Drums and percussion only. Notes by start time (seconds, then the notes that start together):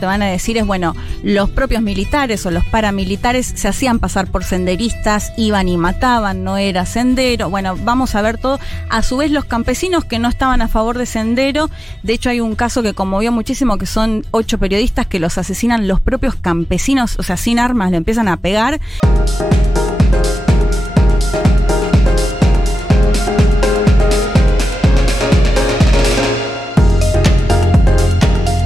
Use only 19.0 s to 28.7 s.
19.03 kick, snare, closed hi-hat, ride
19.16 closed hi-hat, ride
19.26 open hi-hat, ride
19.51 kick, snare, closed hi-hat, ride
19.64 closed hi-hat, ride
19.76 open hi-hat, ride
19.88 cross-stick
20.00 kick, snare, closed hi-hat, ride
20.13 snare, closed hi-hat
20.24 snare, open hi-hat, ride
20.37 closed hi-hat
20.48 kick, snare, closed hi-hat, ride
20.61 cross-stick, closed hi-hat
20.72 open hi-hat, ride
20.85 closed hi-hat
20.97 kick, snare, closed hi-hat, ride
21.10 snare, closed hi-hat
21.20 open hi-hat, ride
21.33 snare, closed hi-hat
21.45 kick, snare, closed hi-hat, ride
21.58 closed hi-hat, ride
21.69 open hi-hat, ride
21.82 cross-stick, snare, closed hi-hat
21.93 kick, snare, closed hi-hat, ride
22.06 snare, closed hi-hat
22.17 snare, open hi-hat, ride
22.30 closed hi-hat
22.41 kick, snare, closed hi-hat, ride
22.54 cross-stick, closed hi-hat, ride
22.66 open hi-hat, ride
22.79 snare, closed hi-hat
22.90 kick, snare, closed hi-hat, ride
23.02 closed hi-hat, ride
23.14 snare, open hi-hat, ride
23.27 closed hi-hat
23.39 kick, snare, closed hi-hat, ride
23.51 closed hi-hat, ride
23.62 snare, open hi-hat, ride
23.76 closed hi-hat
23.87 kick, snare, closed hi-hat, ride
23.99 snare, closed hi-hat
24.11 snare, open hi-hat, ride
24.24 closed hi-hat
24.35 kick, snare, closed hi-hat, ride
24.48 closed hi-hat
24.60 snare, open hi-hat, ride
24.72 snare, closed hi-hat
24.84 kick, snare, closed hi-hat, ride
24.97 snare, closed hi-hat
25.08 snare, open hi-hat, ride
25.20 snare, closed hi-hat
25.31 kick, snare, closed hi-hat, ride
25.45 snare, closed hi-hat
25.56 snare, open hi-hat, ride
25.69 snare, closed hi-hat
25.80 kick, snare, closed hi-hat, ride
25.87 snare
25.93 snare, closed hi-hat
25.99 snare
26.04 snare, open hi-hat, ride
26.11 snare
26.17 snare, closed hi-hat
26.23 snare
26.77 kick, closed hi-hat, crash, ride
26.90 closed hi-hat, ride
27.01 open hi-hat, ride
27.14 closed hi-hat
27.25 kick, snare, clap, closed hi-hat, ride
27.38 closed hi-hat, ride
27.50 open hi-hat, ride
27.63 cross-stick, closed hi-hat
27.74 kick, closed hi-hat, ride
27.87 snare, closed hi-hat
27.98 snare, open hi-hat, ride
28.11 closed hi-hat
28.21 kick, snare, clap, closed hi-hat, ride
28.35 cross-stick, closed hi-hat
28.46 open hi-hat, ride
28.59 closed hi-hat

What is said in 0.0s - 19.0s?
te van a decir es, bueno, los propios militares o los paramilitares se hacían pasar por senderistas, iban y mataban, no era sendero, bueno, vamos a ver todo, a su vez los campesinos que no estaban a favor de sendero, de hecho hay un caso que conmovió muchísimo, que son ocho periodistas que los asesinan los propios campesinos, o sea, sin armas, le empiezan a pegar,